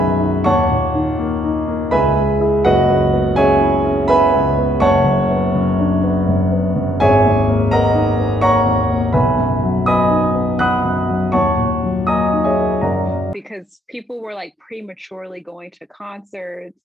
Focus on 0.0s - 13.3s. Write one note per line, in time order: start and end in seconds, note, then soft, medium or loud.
0.00 0.41 B1 medium
0.00 0.46 F#2 soft
0.00 0.20 D#3 soft
0.00 0.46 G#3 medium
0.00 0.45 C#4 soft
0.00 0.46 F#4 medium
0.00 0.46 G#4 medium
0.00 0.46 B4 medium
0.00 0.46 C#5 medium
0.00 0.45 D#5 medium
0.00 0.46 E5 medium
0.00 0.46 F#5 medium
0.00 0.46 G#5 medium
0.00 0.44 B5 loud
0.20 0.44 D#3 soft
0.44 1.89 D#2 medium
0.44 1.53 C#5 medium
0.44 1.52 F#5 medium
0.44 1.52 A5 medium
0.44 1.56 C#6 loud
0.70 1.09 A#2 soft
0.95 1.34 D#3 soft
1.19 1.58 A#3 medium
1.44 1.83 D#4 medium
1.68 1.92 A#3 medium
1.91 2.63 C#2 medium
1.91 2.61 B4 medium
1.91 2.61 E5 medium
1.91 2.61 G#5 medium
1.91 2.65 B5 loud
2.16 2.55 G#3 soft
2.40 2.62 E4 soft
2.40 2.63 G#4 medium
2.65 4.78 F#1 medium
2.65 3.35 F#4 medium
2.65 3.34 B4 medium
2.65 3.35 D#5 medium
2.65 3.38 F#5 loud
2.88 3.28 C#2 soft
3.13 3.52 B3 medium
3.36 3.76 C#4 medium
3.36 4.06 G#4 medium
3.36 4.06 C#5 medium
3.36 4.06 E5 medium
3.36 4.08 G#5 loud
3.61 4.00 E4 medium
3.86 4.24 C#4 medium
4.08 4.48 B3 medium
4.08 4.78 B4 medium
4.08 4.77 E5 medium
4.08 4.77 G#5 medium
4.08 4.81 B5 loud
4.34 4.72 C#2 medium
4.58 4.82 B3 medium
4.80 6.97 F#1 medium
4.80 5.88 C#5 medium
4.80 5.87 F#5 medium
4.80 5.88 A5 medium
4.80 5.91 C#6 loud
5.05 5.45 F#2 medium
5.31 5.70 B3 soft
5.55 5.94 F#2 medium
5.79 6.18 D4 medium
6.03 6.42 B3 medium
6.28 6.67 F#2 soft
6.52 6.91 B3 medium
6.76 7.01 F#2 soft
7.00 9.11 G#1 medium
7.00 7.68 G#4 medium
7.00 7.68 C#5 medium
7.00 7.67 E5 medium
7.00 7.71 G#5 loud
7.25 7.62 D#2 soft
7.49 7.86 A#3 soft
7.71 8.10 B3 medium
7.71 8.39 A#4 medium
7.71 8.39 D#5 medium
7.71 8.39 F#5 medium
7.71 8.41 A#5 loud
7.95 8.33 D#4 medium
8.18 8.57 B3 soft
8.41 8.81 A#3 soft
8.41 9.11 C#5 medium
8.41 9.11 F#5 medium
8.41 9.11 A#5 medium
8.41 9.14 C#6 loud
8.65 9.05 D#2 soft
8.89 9.14 A#3 soft
9.13 11.29 B1 medium
9.13 9.83 B4 medium
9.13 9.83 E5 medium
9.13 9.83 G#5 medium
9.13 9.86 B5 medium
9.38 9.77 F#2 soft
9.63 10.02 F#3 soft
9.86 10.26 B3 soft
9.86 10.57 D#5 medium
9.86 10.57 G#5 medium
9.86 10.57 B5 medium
9.86 10.59 D#6 medium
10.10 10.50 D#4 soft
10.35 10.75 B3 soft
10.59 10.99 F#3 soft
10.59 11.29 F#5 medium
10.59 11.29 B5 medium
10.59 11.29 D#6 medium
10.59 11.32 F#6 medium
10.85 11.23 F#2 soft
11.08 11.33 F#3 soft
11.32 12.78 D#2 soft
11.32 12.03 C#5 medium
11.32 12.03 F#5 medium
11.32 12.03 A5 medium
11.32 12.06 C#6 medium
11.58 11.97 A#2 soft
11.83 12.22 F#3 soft
12.07 12.47 A#3 soft
12.07 12.43 D#5 medium
12.07 12.42 G#5 medium
12.07 12.42 A#5 medium
12.07 12.44 D#6 medium
12.33 12.73 D#4 soft
12.44 12.80 G#4 medium
12.44 12.80 C#5 medium
12.44 12.80 E5 medium
12.44 12.82 G#5 medium
12.57 12.82 A#3 soft
12.81 13.33 F#2 soft
12.81 13.33 A#4 soft
12.81 13.33 D5 soft
12.81 13.33 F#5 soft
12.81 13.33 A#5 medium
13.08 13.33 F#3 soft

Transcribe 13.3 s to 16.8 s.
because people were like prematurely going to concerts